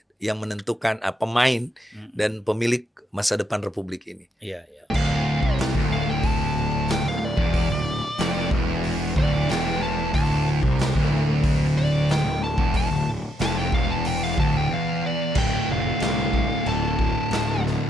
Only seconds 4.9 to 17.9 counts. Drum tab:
CC |x---------------|----------------|----------------|----------------|
HH |----o---o---o---|o---o---o---o---|o---o---o---o---|o---o---o-------|
SD |----o-------o---|----o-------o---|----o-------o---|----o-----------|
BD |o--o-o--o------o|o-----o---o-----|o--o-o--o------o|o-----o---o-----|

CC |x---x---x---x---|
HH |----------------|
SD |----o-------o-o-|
BD |o-----o---o-----|